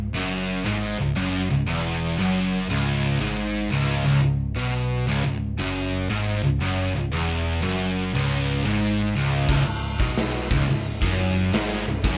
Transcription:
0.00 0.11 C#1 medium
0.13 0.61 F#1 medium
0.13 0.64 F#2 loud
0.65 0.97 G#1 medium
0.65 0.98 G#2 loud
0.99 1.15 C#1 medium
0.99 1.15 C#2 medium
1.16 1.48 F#1 loud
1.16 1.49 F#2 loud
1.50 1.66 C#1 medium
1.50 1.67 C#2 medium
1.67 2.15 E1 loud
1.67 2.18 E2 loud
2.18 2.66 F#1 loud
2.18 2.69 F#2 loud
2.68 3.16 C#1 loud
2.68 3.19 C#2 loud
3.19 3.67 G#1 loud
3.19 3.71 G#2 loud
3.70 4.02 C#1 loud
3.70 4.04 C#2 loud
4.05 4.21 C#1 medium
4.05 4.21 C#2 loud
4.22 4.54 C#1 medium
4.22 4.50 C#2 medium
4.55 5.03 B1 medium
4.55 5.06 B2 medium
5.07 5.23 C#1 medium
5.07 5.23 C#2 loud
5.25 5.56 C#1 medium
5.25 5.52 C#2 medium
5.59 6.06 F#1 medium
5.59 6.09 F#2 loud
6.09 6.41 G#1 loud
6.09 6.42 G#2 loud
6.43 6.59 C#1 medium
6.43 6.60 C#2 medium
6.60 6.92 F#1 medium
6.60 6.93 F#2 loud
6.95 7.11 C#1 medium
6.95 7.11 C#2 medium
7.12 7.59 E1 loud
7.12 7.62 E2 loud
7.63 8.11 F#1 loud
7.63 8.13 F#2 loud
8.13 8.61 C#1 loud
8.13 8.64 C#2 loud
8.65 9.12 G#1 loud
8.65 9.15 G#2 loud
9.15 9.47 C#1 loud
9.15 9.48 C#2 medium
9.49 9.65 C#1 medium
9.49 9.66 C#2 loud
9.49 kick loud
9.49 crash loud
9.66 9.98 C#1 medium
9.66 9.94 C#2 medium
10.00 10.48 B1 medium
10.00 10.51 B2 loud
10.00 kick loud
10.16 snare loud
10.16 open hi-hat medium
10.50 10.67 C#1 medium
10.50 10.68 C#2 loud
10.50 kick loud
10.68 11.00 C#1 medium
10.68 10.96 C#2 medium
10.68 snare soft
10.85 open hi-hat medium
11.02 11.50 F#1 medium
11.02 11.53 F#2 loud
11.02 kick loud
11.53 11.85 G#1 medium
11.53 11.87 G#2 loud
11.53 snare loud
11.53 open hi-hat medium
11.87 12.03 C#1 medium
11.87 12.04 C#2 medium
12.04 12.17 F#1 medium
12.04 12.17 F#2 loud
12.04 kick loud

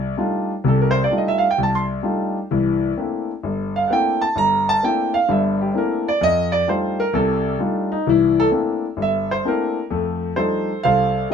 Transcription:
0.00 0.13 C2 medium
0.17 0.51 G3 medium
0.17 0.51 A3 medium
0.17 0.51 D4 medium
0.17 0.51 D#4 medium
0.17 0.51 F4 medium
0.64 1.05 C2 medium
0.64 1.05 C3 medium
0.68 0.82 A4 medium
0.81 0.96 A#4 medium
0.91 1.01 C5 loud
1.04 1.11 D5 medium
1.11 1.44 G3 medium
1.11 1.44 A3 medium
1.11 1.44 D4 soft
1.11 1.44 D#4 medium
1.11 1.44 F4 medium
1.18 1.30 D#5 medium
1.28 1.43 E5 medium
1.38 1.48 F5 medium
1.51 1.58 G5 medium
1.58 1.98 C2 medium
1.63 1.76 A5 medium
1.75 1.84 C6 medium
2.03 2.36 G3 medium
2.03 2.37 A3 medium
2.03 2.36 D4 medium
2.03 2.37 D#4 medium
2.03 2.37 F4 medium
2.51 2.91 C2 medium
2.51 2.91 E3 medium
2.97 3.30 A3 medium
2.97 3.30 A#3 soft
2.97 3.30 C4 soft
2.97 3.30 D4 soft
2.97 3.30 E4 medium
3.43 3.84 G1 medium
3.76 3.90 F5 medium
3.88 4.23 A3 medium
3.88 4.23 A#3 soft
3.88 4.23 C4 medium
3.88 4.23 D4 soft
3.88 4.23 E4 medium
3.88 3.91 F#5 medium
3.93 4.21 G5 loud
4.21 4.36 A5 medium
4.36 4.76 G1 medium
4.36 4.67 A#5 loud
4.69 4.83 A5 loud
4.83 5.15 A3 medium
4.83 5.15 A#3 medium
4.83 5.15 C4 medium
4.83 5.16 D4 medium
4.83 5.16 E4 medium
4.83 5.14 G5 medium
5.14 5.28 F5 loud
5.29 5.69 G1 medium
5.29 5.69 G2 medium
5.29 5.60 E5 medium
5.61 5.75 G4 medium
5.74 6.07 A3 medium
5.74 6.07 A#3 medium
5.74 6.07 C4 soft
5.74 6.08 D4 medium
5.74 6.08 E4 medium
5.74 6.07 A#4 medium
6.08 6.22 D5 medium
6.21 6.61 F2 medium
6.21 6.53 D#5 loud
6.52 6.67 D5 loud
6.68 7.00 G3 medium
6.68 7.00 A3 medium
6.68 7.00 D4 soft
6.68 7.01 D#4 soft
6.68 7.00 F4 medium
6.68 6.99 C5 medium
7.00 7.14 A#4 loud
7.13 7.54 C2 medium
7.13 7.54 C3 medium
7.13 7.57 A4 medium
7.59 7.92 G3 medium
7.59 7.93 A3 medium
7.59 7.92 D4 medium
7.59 7.90 D#4 medium
7.59 7.93 F4 medium
7.92 8.06 D#4 medium
8.07 8.47 C2 medium
8.07 8.47 E3 medium
8.07 8.38 E4 medium
8.40 8.48 A4 loud
8.51 8.85 A3 medium
8.51 8.85 A#3 medium
8.51 8.85 C4 medium
8.51 8.85 D4 medium
8.51 8.85 E4 medium
8.97 9.38 G1 medium
9.02 9.31 E5 medium
9.31 9.45 C5 medium
9.45 9.78 A3 medium
9.45 9.78 A#3 medium
9.45 9.78 C4 medium
9.45 9.78 D4 medium
9.45 9.78 E4 medium
9.45 9.83 A#4 medium
9.90 10.31 F2 medium
9.90 10.31 A3 medium
10.36 10.69 F3 soft
10.36 10.70 G3 soft
10.36 10.70 A3 soft
10.36 10.70 D4 soft
10.36 10.70 D#4 medium
10.36 10.83 A4 medium
10.36 10.80 C5 medium
10.83 11.24 C2 medium
10.83 11.34 A4 medium
10.83 11.34 C5 medium
10.83 11.27 F5 loud
11.30 11.34 F3 medium
11.30 11.34 G3 soft
11.30 11.34 D4 medium
11.30 11.34 D#4 medium

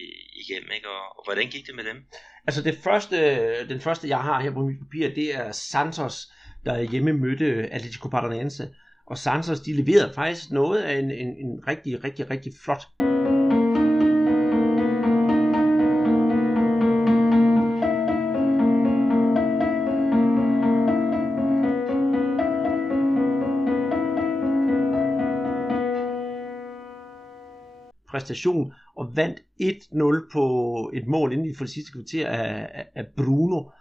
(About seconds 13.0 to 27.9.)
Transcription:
13.00 13.52 B3 medium
13.00 13.25 C#4 medium
13.00 13.52 E4 loud
13.25 13.49 C#4 medium
13.50 13.74 A#3 medium
13.75 13.99 D#4 loud
14.01 14.25 D#4 loud
14.26 14.41 B3 medium
14.52 14.76 A#3 medium
14.78 15.02 B3 medium
15.03 15.27 A#3 medium
15.29 15.52 D#4 loud
15.54 15.78 D#4 loud
15.79 15.94 B3 medium
16.05 16.29 A#3 medium
16.30 16.54 B3 medium
16.56 16.79 A#3 medium
16.81 17.05 A#3 medium
17.07 17.21 A#3 loud
17.32 17.55 A#3 medium
17.56 17.81 A#3 medium
17.82 18.06 E4 loud
18.08 18.32 E4 medium
18.34 18.48 C#4 medium
18.59 18.83 A#3 medium
18.85 19.09 C#4 medium
19.10 19.34 A#3 medium
19.36 19.59 E4 medium
19.60 19.84 E4 medium
19.87 20.01 C#4 medium
20.12 20.36 A#3 medium
20.37 20.61 C#4 medium
20.63 20.86 A#3 medium
20.88 21.11 E4 medium
21.12 21.37 E4 medium
21.37 21.52 C#4 medium
21.63 21.88 B3 medium
21.89 22.13 C#4 medium
22.13 22.38 B3 medium
22.39 22.63 E4 medium
22.65 22.89 E4 medium
22.90 23.05 C#4 medium
23.16 23.40 B3 medium
23.41 23.66 C#4 medium
23.67 23.91 B3 medium
23.91 24.15 E4 medium
24.17 24.42 E4 medium
24.42 24.57 C#4 medium
24.68 24.93 B3 medium
24.93 25.18 E5 medium
25.19 25.43 B3 medium
25.45 25.68 B3 medium
25.70 25.94 B3 medium

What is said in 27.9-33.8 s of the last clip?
præstation, og vandt 1-0 på et mål inden for det sidste kvarter af, af Bruno.